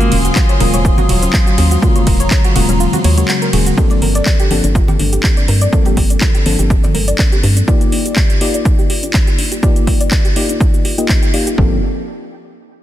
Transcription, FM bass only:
0.12 D#1
0.60 D#1
0.74 D#1
1.09 D#1
1.58 D#2
2.07 D#1
2.56 D#1
2.69 D#1
3.04 D#2
3.53 D#1
4.02 G1
4.51 G1
4.64 G1
5.00 G1
5.48 G2
5.97 G1
6.46 G1
6.59 G1
6.95 G1
7.43 G2
11.58 G1

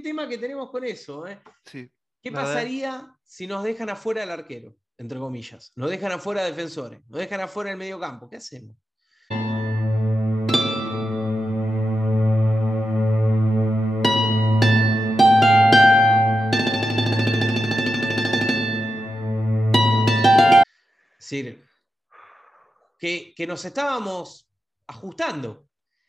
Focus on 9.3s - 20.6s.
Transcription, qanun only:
Already playing: A5 B5
10.49 E6
10.54 D6
14.05 B5
14.62 A5
15.19 G5
15.42 F5
15.72 G5
16.53 A5
16.59 A5
16.67 A5
16.74 A5
16.83 A5
16.90 A5
16.98 A5
17.06 A5
17.12 A5
17.19 A5
17.27 A5
17.34 A5
17.41 A5
17.49 A5
17.56 A5
17.64 A5
17.71 A5
17.78 A5
17.86 A5
17.94 A5
18.02 A5
18.10 A5
18.18 A5
18.25 A5
18.33 A5
18.41 A5
18.49 A5
19.74 B5
20.07 A5
20.24 G5
20.38 F5
20.52 G5

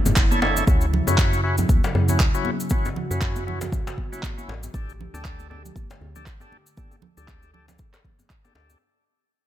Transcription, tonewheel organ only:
0.31 D4 E4 A4 C#5
0.42 D4 E4 A4 C#5
0.67 F#4
1.07 C#4 E4 F#4
1.44 C#4 E4 F#4
2.09 C#4 E4 F#4
2.34 C#4 E4 F#4
2.71 C#4 E4 F#4
3.11 C#4 E4 F#4
3.47 C#4 E4 F#4
4.12 C#4 E4 F#4
4.38 C#4 E4 F#4
4.74 D4 G4 A4
5.14 D4 G4 A4
5.50 D4 G4 A4
6.16 D4 G4 A4
6.41 D4 G4 A4
6.77 D4 G4 A4
7.17 D4 G4 A4
7.54 D4 G4 A4
8.44 D4 G4 A4
8.55 D4 G4 A4

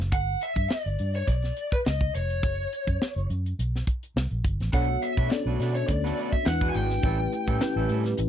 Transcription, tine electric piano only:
4.72 B3 D4 F#4 A4 C#5
5.30 B3 C#4 F#4 A4 D5
5.37 D4
6.46 G#3 D4 E4 F#4 B4
7.04 A3 C#4 E4 G4 B4
7.61 A3 C#4 E4 G4 B4

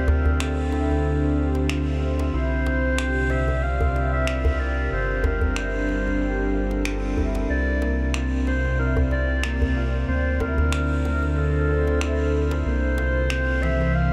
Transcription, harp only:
Already playing: C4 E4 G4
0.08 F4
0.40 C4
0.72 E4
1.37 G4
1.69 F4
2.02 C4
2.34 E4
2.98 G4
3.31 F4
3.63 C4
3.95 E4
4.60 G4
4.92 F4
5.24 C4
5.57 E4
6.21 G4
6.53 F4
6.86 C4
7.17 E4
7.82 A#3
8.14 F4
8.47 C4
8.79 E4
9.43 A#3
9.76 F4
10.08 C4
10.40 E4
11.05 A3
11.37 F4
11.69 C4
12.01 E4
12.66 A#3
12.98 F4
13.30 C4
13.62 E3

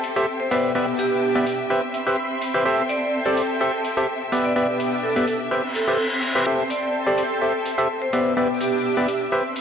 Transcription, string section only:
Already playing: C4 A4 E5 G5
0.51 B2
0.67 D4
1.70 C4
2.78 A4
4.32 B2
4.47 D4
5.51 C4
6.58 A4
8.13 B2
8.33 D4
9.32 C4

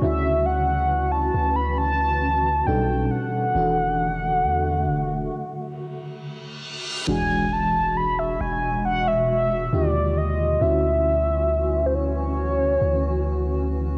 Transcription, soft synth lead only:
0.02 E5
0.46 F#5
1.12 A5
1.56 B5
1.78 A5
2.66 G5
3.11 F#5
7.09 G#5
7.53 A5
7.97 B5
8.19 E5
8.41 G#5
8.85 F#5
9.08 E5
9.30 E5
9.74 D5
10.18 D#5
10.62 E5
11.86 C5
11.94 C#5

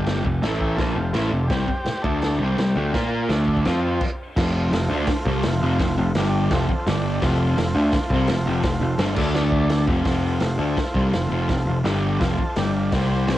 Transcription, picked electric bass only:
Already playing: G1
0.24 F1
0.42 A1
0.78 A#1
0.96 F1
1.13 A1
1.31 F1
1.50 C2
1.85 muted picked electric bass stroke
2.04 D2
2.39 C2
2.58 C2
2.76 D2
2.94 A#2
3.29 D2
3.66 F2
4.36 F1
4.71 F1
4.89 D2
5.07 muted picked electric bass stroke
5.25 C2
5.44 F1
5.62 F1
5.80 F1
5.98 F1
6.15 G1
6.51 F1
6.68 muted picked electric bass stroke
6.86 G1
7.22 F1
7.58 F1
7.75 D2
7.93 muted picked electric bass stroke
8.10 C2
8.28 F1
8.46 F1
8.64 F1
8.81 F1
8.98 G1
9.17 D2
9.87 F1
10.04 F1
10.41 F1
10.58 D2
10.76 muted picked electric bass stroke
10.94 C2
11.12 F1
11.29 F1
11.49 F1
11.66 F1
11.84 G1
12.20 F1
12.57 G1
12.92 C2
13.27 C2

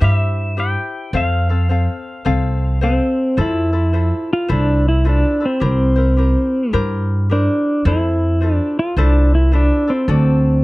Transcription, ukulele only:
0.00 E4 G4 C5 E5
0.57 E4 G4 C5 E5
1.14 C4 A4 C5 F5
1.49 C4 A4 F5
1.69 C4 A4 C5 F5
2.25 C4 A4 C5 F5
2.81 C4 A4 C5 F5
3.37 E4 F4 A4 C5
3.73 E4 F4 A4
3.93 E4 F4 A4 C5
4.48 E4 F4 A4 C5
5.05 E4 F4 A4 C5
5.40 E4 F4 A4
5.60 E4 G4 A#4 C5
5.96 E4 A#4 C5
6.17 E4 G4 A#4 C5
6.73 E4 G4 A#4 C5
7.30 E4 G4 A#4 C5
7.86 E4 A4 C5
8.41 E4 F4 A4 C5
8.97 E4 F4 A4 C5
9.52 E4 F4 A4 C5
9.87 E4 F4 A4
10.08 D4 F#4 A4 D5

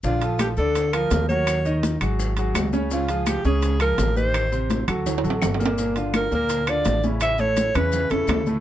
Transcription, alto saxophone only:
0.05 F4
0.41 G4
0.57 A4
0.93 A#4
1.29 C#5
2.93 F4
3.28 G4
3.46 G#4
3.82 A#4
4.17 C5
6.17 A#4
6.35 A#4
6.69 D5
7.22 E5
7.40 C#5
7.76 B4
8.11 A4

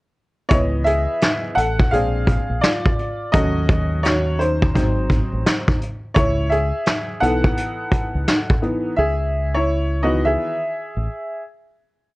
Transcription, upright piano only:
0.49 E3 B3 E4 C#5 D#5
0.84 G#4 E5
1.55 A4 F#5
1.91 G#3 C4 D4 G#4 F5
2.61 F4 D5
3.32 F#3 A3 C#4 F#4 D#5
4.03 F#4 C#5
4.39 D#4 C5
4.74 F#3 C4 D#4
6.14 E4 C#5
6.50 G#4 E5
7.20 E3 B3 D#4 A4 F#5
8.62 E3 B3 D#4
8.97 G#4 E5
9.54 E4 C#5
10.03 D#3 E3 B3 F#4 D#5
10.25 G#4 E5

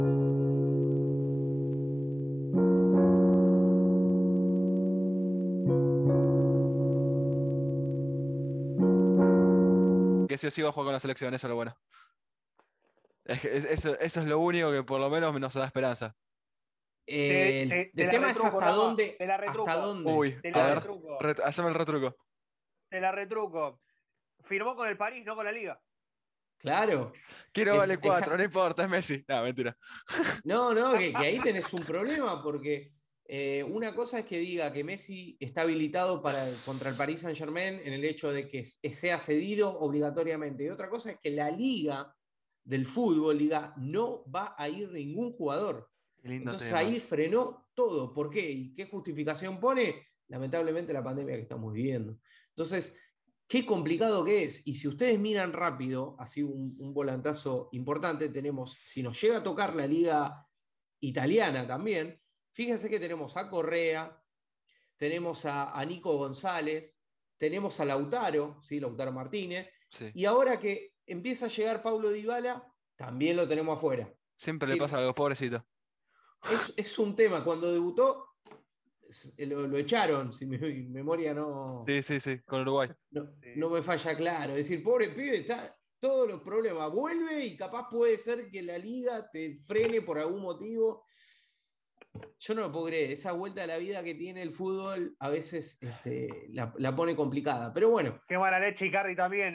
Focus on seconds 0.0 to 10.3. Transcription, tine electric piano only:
Already playing: C#3 C#4 F4 G#4 B4
2.54 F#3 C#4 F4
2.58 A#4
2.93 F#3 C#4 F4
2.97 C#5
5.66 C#3 C#4 F4
5.70 B4
6.05 C#3 C#4 E4
6.10 C#5
6.15 F4
8.78 F#3 C#4 F4
8.82 A#4
9.17 F#3 C#4 F4
9.21 A#4

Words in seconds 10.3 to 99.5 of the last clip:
que sí o sí va a jugar con la selección, eso es lo bueno. Eso, es lo único que por lo menos nos da esperanza. el, tema es hasta dónde. hasta dónde. Uy, a ver, haceme el retruco. Te la retruco. Firmó con el París, no con la Liga. Claro. Quiero vale cuatro, no importa, es Messi. No, mentira. No, no, que, ahí tenés un problema porque eh, una cosa es que diga que Messi está habilitado para, contra el Paris Saint Germain en el hecho de que sea cedido obligatoriamente. Y otra cosa es que la liga del fútbol diga no va a ir ningún jugador. Entonces ahí frenó todo. ¿Por qué? ¿Y qué justificación pone? Lamentablemente la pandemia que estamos viviendo. Entonces, qué complicado que es. Y si ustedes miran rápido, así un, volantazo importante, tenemos, si nos llega a tocar la liga italiana también, fíjense que tenemos a Correa, tenemos a, Nico González, tenemos a Lautaro, ¿sí? Lautaro Martínez, y ahora que empieza a llegar Paulo Dybala, también lo tenemos afuera. Siempre le pasa algo, pobrecito. Es, es un tema, cuando debutó lo, echaron, si mi, memoria no. Sí, sí, sí, con Uruguay. No, me falla claro. Es decir, pobre pibe, está todos los problemas. Vuelve y capaz puede ser que la liga te frene por algún motivo. Yo no lo puedo creer. Esa vuelta a la vida que tiene el fútbol a veces este, la, pone complicada. Pero bueno. Qué mala leche Icardi también,